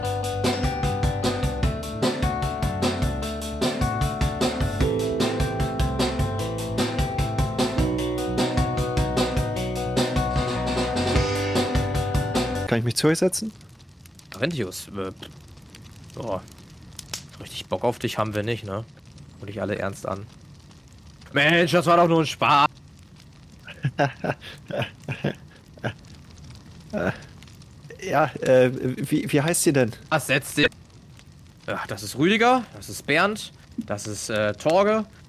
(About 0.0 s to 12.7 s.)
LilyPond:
<<
  \new Staff \with { instrumentName = "Reed electric piano" } { \time 4/4 \key g \major \tempo 4 = 151 r1 | r1 | r1 | <c' g' a'>1~ |
<c' g' a'>2.~ <c' g' a'>8 <dis' fis' b'>8~ | <dis' fis' b'>1~ | <dis' fis' b'>2.~ <dis' fis' b'>8 r8 | <d' g' b'>1 | }
  \new Staff \with { instrumentName = "Clean electric guitar" } { \time 4/4 \key g \major <b d' g'>8 b8 c'16 d'16 g'8 b8 d'8 b8 d'8 | a8 a8 d'8 fis'8 a8 d'8 a8 d'8 | a8 a8 d'8 fis'8 a8 d'8 a8 d'8 | e8 a8 c'8 g'8 a8 c'8 a8 c'8 |
e8 a8 c'8 g'8 a8 c'8 a8 fis8 | fis8 b8 dis'8 fis'8 b8 dis'8 b8 dis'8 | fis8 b8 dis'8 fis'8 b8 dis'8 b8 dis'8 | b8 d'8 b8 d'8 b8 d'8 b8 d'8 | }
  \new Staff \with { instrumentName = "Picked electric bass" } { \clef bass \time 4/4 \key g \major g,,8. g,,16 g,8 d,8 g,8 g,,4 c,8 | d,8. a,16 d8 d,4 fis,4 c,8 | d,8. d,16 d8 a,8 d8 d,4 g,,8 | a,,8. e,16 a,8 a,,4 c,4 g,,8 |
a,,8. a,,16 a,8 e,8 a,8 a,,4 b,,8~ | b,,8. b,,16 b,8 b,4 b,,4 a,,8 | b,,8. b,,16 b,8 b,,8 b,8 b,,4 fis,,8 | g,,4~ g,,16 r16 g,,4 a,,8 b,,8 fis,,8 | }
  \new DrumStaff \with { instrumentName = "Drums" } \drummode { \time 4/4 hh8 hh8 <hh sn>8 <hh bd>8 <hh bd>8 <hh bd>8 <hh sn>8 <hh bd>8 | <hh bd>8 hh8 <hh sn>8 <hh bd>8 <hh bd>8 <hh bd>8 <hh sn>8 <hh bd>8 | hh8 hh8 <hh sn>8 <hh bd>8 <hh bd>8 <hh bd>8 <hh sn>8 <hho bd>8 | <hh bd>8 hh8 <hh sn>8 <hh bd>8 <hh bd>8 <hh bd>8 <hh sn>8 <hh bd>8 |
hh8 hh8 <hh sn>8 <hh bd>8 <hh bd>8 <hh bd>8 <hh sn>8 <hh bd>8 | hh8 hh8 <hh sn>8 <hh bd>8 <hh bd>8 <hh bd>8 <hh sn>8 <hh bd>8 | hh8 hh8 <hh sn>8 <hh bd>8 <bd sn>16 sn8 sn16 sn8 sn16 sn16 | <cymc bd>8 hh8 <hh sn>8 <hh bd>8 <hh bd>8 <hh bd>8 <hh sn>8 hh8 | }
>>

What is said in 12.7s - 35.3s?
Kann ich mich zu euch setzen? Rentius, äh, oh, richtig Bock auf dich haben wir nicht, ne? Und dich alle ernst an. Mensch, das war doch nur ein Spaß. Ja, äh, wie, wie heißt ihr denn? Was setzt ihr? Ja, das ist Rüdiger, das ist Bernd, das ist äh, Torge